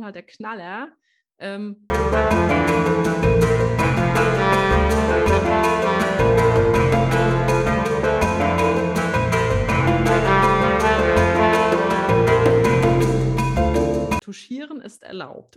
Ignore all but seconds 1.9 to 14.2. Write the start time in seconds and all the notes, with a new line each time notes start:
Already playing: D2 G3 A3 A4 C5
1.94 cowbell, high conga, maracas
2.11 E3 A3 A4 C5, high conga, maracas
2.30 F2 F3, cowbell, high conga, low timbale, low agogo, claves, maracas
2.48 D3 E3 D4 F5, cowbell, high conga, maracas
2.68 cowbell, high conga, low agogo, claves, maracas
2.86 A3 A4 C5, low agogo, maracas
3.04 E3, cowbell, high conga, low timbale, maracas
3.22 A#1 A#3 A#4 C5, cowbell, high conga, low conga, low agogo, claves, maracas
3.41 C3, cowbell, high conga, low conga, low agogo, maracas
3.59 A#3 A#4 C5, high conga, maracas
3.78 F1 D3 E3, cowbell, high conga, low timbale, low agogo, claves, maracas
3.96 F3 F4 F5, cowbell, high conga, low agogo, maracas
4.15 E3 A3 A4 F5, cowbell, high conga, low agogo, maracas
4.34 G3, high conga, maracas
4.52 A3 A4 C5, cowbell, high conga, low timbale, low agogo, claves, maracas
4.70 D2 F3 A3 A4 C5, high conga, low agogo, maracas
4.89 A3, cowbell, high conga, maracas
5.07 E3 F3 A3 A4 C5, high conga, maracas
5.26 F2 G3, cowbell, high conga, low timbale, low agogo, claves, maracas
5.44 D3 F3 A3 F4 F5, cowbell, high conga, maracas
5.63 cowbell, high conga, low agogo, claves, maracas
5.82 G3 A3 A4 C5, high conga, low agogo, maracas
6.00 E3, cowbell, high conga, low timbale, maracas
6.19 A#1 F3 A#3 A#4 C5, cowbell, high conga, low conga, low agogo, claves, maracas
6.37 C3, cowbell, high conga, low conga, low agogo, maracas
6.55 G1 A#3 A#4 C5, high conga, high timbale, maracas
6.74 F1 D3 E3, cowbell, high conga, low timbale, low agogo, claves, maracas
6.92 F3 F4 F5, cowbell, high conga, low timbale, low agogo, maracas
7.10 E3 A3 A4 F5, cowbell, high conga, low agogo, maracas
7.14 F3
7.29 high conga, maracas
7.48 A3 A4 C5, cowbell, high conga, low timbale, low agogo, claves, maracas
7.61 A3
7.66 D2 F3 G3 A3 A4 C5, high conga, low agogo, maracas
7.85 cowbell, high conga, maracas
8.03 E3 A3 A4 C5, high conga, maracas
8.21 F2 F3, cowbell, high conga, low timbale, low agogo, claves, maracas
8.40 D3 E3 D4 F5, cowbell, high conga, maracas
8.58 cowbell, high conga, low agogo, claves, maracas
8.76 A3 A4 C5, high conga, low agogo, maracas
8.95 E3, cowbell, high conga, low timbale, maracas
9.13 A#1 A#3 A#4 C5, cowbell, high conga, low conga, low agogo, claves, maracas
9.32 C3, cowbell, high conga, low agogo, maracas
9.50 G1 A#3 A#4 C5, high conga, maracas
9.68 F1 D3 E3, cowbell, high conga, low timbale, low agogo, claves, maracas
9.86 F3 F4 F5, cowbell, high conga, low agogo, maracas
10.05 E3 F3 A3 A4 F5, cowbell, high conga, low agogo, maracas
10.25 G3, maracas
10.42 A3 A4 C5, cowbell, high conga, low timbale, low agogo, claves, maracas
10.60 D2 F3 A3 A4 C5, high conga, low agogo, maracas
10.80 A3, cowbell, high conga, maracas
10.98 E3 F3 A3 A4 C5, high conga, maracas
11.16 F2, cowbell, high conga, low timbale, low agogo, claves, maracas
11.34 D3 F3 A3 F4 F5, cowbell, high conga, maracas
11.53 cowbell, high conga, high timbale, low agogo, claves, maracas
11.71 G3 A3 A4 C5, high conga, high timbale, low agogo, maracas
11.89 E3, cowbell, high conga, high timbale, maracas
12.08 A#1 F3 A#3 A#4 C5, cowbell, high conga, low conga, low agogo, claves, maracas
12.26 C3, cowbell, high conga, low conga, low agogo, maracas
12.46 A#3 A#4 C5, high bongo, high conga, low timbale, maracas
12.64 F1 D3, cowbell, low bongo, high conga, low agogo, claves, maracas
12.83 F3 F4 F5, cowbell, low bongo, high conga, low timbale, low agogo, maracas
13.00 G3 A3 E4, cowbell, high conga, low agogo, maracas
13.20 high conga, maracas
13.37 cowbell, high conga, low timbale, low agogo, claves, maracas
13.56 D2 F4 A4 C5 F5, high conga, low agogo, maracas
13.74 F3 C4 D4 E4 F4 A4 D5, cowbell, high conga, maracas
13.93 high conga, maracas
14.11 F2, cowbell, high conga, low timbale, low agogo, claves, maracas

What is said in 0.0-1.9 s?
halt der Knaller, ähm,